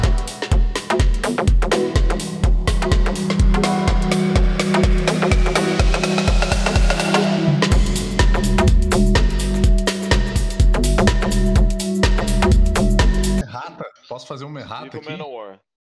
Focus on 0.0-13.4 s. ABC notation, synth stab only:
X:1
M:4/4
L:1/16
Q:"Swing 16ths" 1/4=125
K:Em
V:1 name="Synth stab"
z12 z2 [G,B,EF] z | z12 z2 [G,B,EF] z | z12 z2 [G,B,EF] z | z16 |
z16 | z16 | z16 |]